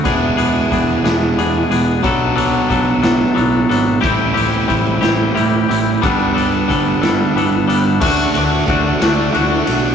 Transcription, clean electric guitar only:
\new Staff \with { instrumentName = "Clean electric guitar" } { \time 6/8 \key d \mixolydian \tempo 4. = 60 <b d' gis'>8 <b d' gis'>8 <b d' gis'>8 <b d' gis'>8 <b d' gis'>8 <b d' gis'>8 | <fis b d' a'>8 <fis b d' a'>8 <fis b d' a'>8 <fis b d' a'>8 <fis b d' a'>8 <fis b d' a'>8 | <g c' e' g'>8 <g c' e' g'>8 <g c' e' g'>8 <g c' e' g'>8 <g c' e' g'>8 <g c' e' g'>8 | <g b d' a'>8 <g b d' a'>8 <g b d' a'>8 <g b d' a'>8 <g b d' a'>8 <g b d' a'>8 |
<a d' fis'>8 <d' fis'>8 <a d' fis'>8 <a d' fis'>8 <a d' fis'>4 | }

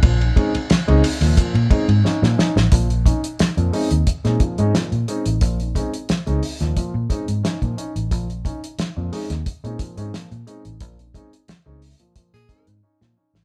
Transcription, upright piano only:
\new Staff \with { instrumentName = "Upright piano" } { \time 4/4 \key bes \minor \tempo 4 = 89 <bes, f>16 <des' ees'>16 <aes c' des' ees'>16 r8 <aes c' des' ees'>16 r16 <bes, f>16 <bes, f>16 r16 <aes c' des' ees'>16 <des' ees'>16 <des' ees'>16 <bes, f>16 <des' ees'>16 r16 | <bes, f>16 r16 <des' ees'>16 r16 <des' ees'>16 <bes, f>16 <aes c' des' ees'>16 r8 <aes c' des' ees'>16 <bes, f>16 <aes c' des' ees'>16 <bes, f>16 r16 <aes c' des' ees'>16 r16 | <bes, f>16 <des' ees'>16 <aes c' des' ees'>16 r8 <aes c' des' ees'>16 r16 <bes, f>16 <bes, f>16 r16 <aes c' des' ees'>16 <des' ees'>16 <des' ees'>16 <bes, f>16 <des' ees'>16 r16 | <bes, f>16 r16 <des' ees'>16 r16 <des' ees'>16 <bes, f>16 <aes c' des' ees'>16 r8 <aes c' des' ees'>16 <bes, f>16 <aes c' des' ees'>16 <bes, f>16 r16 <aes c' des' ees'>16 <des' ees'>16 |
<bes, f>16 <des' ees'>16 <aes c' des' ees'>16 r8 <aes c' des' ees'>16 r16 <bes, f>16 <bes, f>16 r16 <aes c' des' ees'>16 <des' ees'>16 <des' ees'>16 <bes, f>16 <des' ees'>16 r16 | }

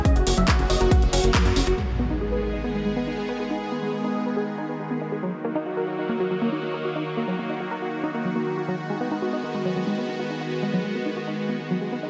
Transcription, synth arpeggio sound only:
\new Staff \with { instrumentName = "Synth arpeggio sound" } { \time 4/4 \key gis \minor \tempo 4 = 139 cis'16 r16 ais16 fis16 ais16 cis'16 fis'16 ais'16 fis'16 r16 cis'16 ais16 fis16 ais16 cis'16 fis'16 | gis16 r16 b16 dis'16 gis'16 b'16 gis'16 dis'16 b16 gis16 gis16 b16 dis'16 gis'16 b'16 gis'16 | dis'16 r16 b16 gis16 b16 dis'16 gis'16 b'16 gis'16 r16 dis'16 b16 gis16 b16 dis'16 gis'16 | fis16 r16 ais16 dis'16 fis'16 ais'16 fis'16 dis'16 ais16 fis16 fis16 ais16 dis'16 fis'16 ais'16 fis'16 |
dis'16 r16 ais16 fis16 ais16 dis'16 fis'16 ais'16 fis'16 r16 dis'16 ais16 fis16 ais16 dis'16 fis'16 | fis16 r16 gis16 b16 dis'16 fis'16 dis'16 b16 gis16 fis16 fis16 gis16 b16 dis'16 fis'16 dis'16 | b16 r16 gis16 fis16 gis16 b16 dis'16 fis'16 dis'16 r16 b16 gis16 fis16 gis16 b16 dis'16 | }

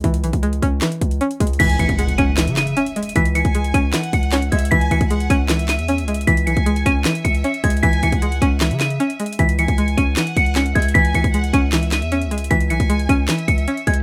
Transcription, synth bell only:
\new Staff \with { instrumentName = "Synth bell" } { \time 4/4 \key cis \minor \tempo 4 = 154 r1 | b'''8 cis''''4 dis''''4 dis''''4. | b'''8 cis''''4 dis''''4 cis''''4 gis'''8 | b'''8 cis''''4 dis''''4 dis''''4. |
b'''8 cis''''4 dis''''4 cis''''4 gis'''8 | b'''8 cis''''4 dis''''4 dis''''4. | b'''8 cis''''4 dis''''4 cis''''4 gis'''8 | b'''8 cis''''4 dis''''4 dis''''4. |
b'''8 cis''''4 dis''''4 cis''''4 gis'''8 | }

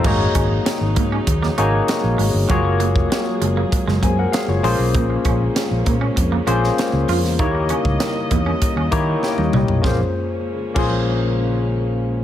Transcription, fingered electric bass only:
\new Staff \with { instrumentName = "Fingered electric bass" } { \clef bass \time 4/4 \key bes \minor \tempo 4 = 98 aes,,8 aes,,8 r16 aes,,16 aes,8 ees,8 aes,,8 r16 bes,,16 aes,,16 g,,16 | ges,,8. f,,16 r8 ges,,8 r16 ges,,16 ges,8 r16 ges,,16 bes,,16 ces,16 | bes,,8 bes,,8 r16 bes,,16 bes,8 f,8 bes,,8 r16 des,16 f,16 e,16 | ees,8. des,16 r8 fes,8 r16 ees,16 ees8 r16 ees,16 c,16 ces,16 |
bes,,16 r4 r16 bes,,2~ bes,,8 | }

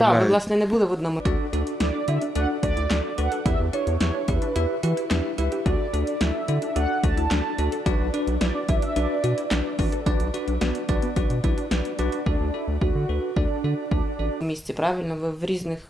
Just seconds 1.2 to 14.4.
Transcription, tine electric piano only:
\new Staff \with { instrumentName = "Tine electric piano" } { \time 4/4 \key d \major \tempo 4 = 109 <d' fis' a' d''>8 <d' fis' a' d''>8 <d' fis' a' d''>8 <d' fis' a' d''>8 <d' fis' a' d''>8 <d' fis' a' d''>8 <d' fis' a' d''>8 <d' fis' a' b'>8 | <e' g' b' e''>8 <e' g' b' e''>8 <e' g' b' e''>8 <e' g' b' e''>8 <e' g' b' e''>8 <e' g' b' e''>8 <e' g' b' e''>8 <e' g' b' e''>8 | <d' fis' a' d''>8 <d' fis' a' d''>8 <d' fis' a' d''>8 <d' fis' a' d''>8 <d' fis' a' d''>8 <d' fis' a' d''>8 <d' fis' a' d''>8 <d' fis' a' d''>8 | <d' fis' b' d''>8 <d' fis' b' d''>8 <d' fis' b' d''>8 <d' fis' b' d''>8 <d' fis' b' e''>8 <d' fis' b' d''>8 <d' fis' b' d''>8 <d' fis' b' d''>8 |
<d' fis' b' d''>8 <d' fis' b' d''>8 <d' fis' b' d''>8 <d' fis' b' d''>8 <d' fis' b' d''>8 <d' fis' b' d''>8 <d' fis' b' d''>8 <d' fis' b' d''>8 | <d' fis' a' d''>8 <d' fis' a' d''>8 <d' fis' a' d''>8 <d' fis' a' b'>8 <d' fis' a' d''>8 <d' fis' a' d''>8 <d' fis' a' d''>8 <d' fis' a' d''>8 | }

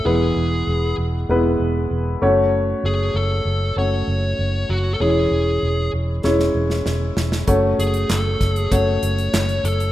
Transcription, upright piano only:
<<
  \new Staff \with { instrumentName = "Upright piano" } { \time 4/4 \key fis \minor \tempo 4 = 97 <gis b e' b'>4.~ <gis b e' b'>16 r16 <gis b e' b'>4. <a cis' fis' cis''>8~ | <a cis' fis' cis''>4~ <a cis' fis' cis''>16 r8. <a cis' fis' cis''>4.~ <a cis' fis' cis''>16 r16 | <gis cis' e' cis''>4.~ <gis cis' e' cis''>16 r16 <gis cis' e' cis''>4.~ <gis cis' e' cis''>16 r16 | <a cis' fis' cis''>4.~ <a cis' fis' cis''>16 r16 <a cis' fis' cis''>4.~ <a cis' fis' cis''>16 r16 | }
  \new Staff \with { instrumentName = "Upright piano" } { \clef bass \time 4/4 \key fis \minor e4. r2 r8 | r1 | e4. r2 r8 | r1 | }
>>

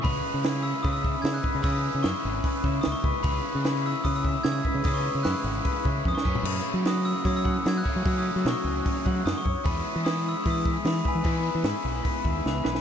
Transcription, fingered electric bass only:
\new Staff \with { instrumentName = "Fingered electric bass" } { \clef bass \time 4/4 \key cis \minor \tempo 4 = 150 cis,8 r16 cis4~ cis16 cis4 cis8 r16 cis16 | cis8. cis16 fis,16 r16 gis,,8 r8 cis8 cis,16 r16 cis,16 r16 | cis,8 r16 cis4~ cis16 cis4 cis8 r16 cis16 | cis8. cis16 fis,16 r16 gis,,8 r8 cis8 f,16 r16 fis,16 r16 |
fis,8 r16 fis4~ fis16 fis4 fis8 r16 fis16 | fis8. fis16 b,16 r16 cis,8 r8 fis8 fis,16 r16 fis,16 r16 | e,8 r16 e4~ e16 e4 e8 r16 e16 | e8. e16 gis,16 r16 b,,8 r8 dis,8 cis,8 b,,8 | }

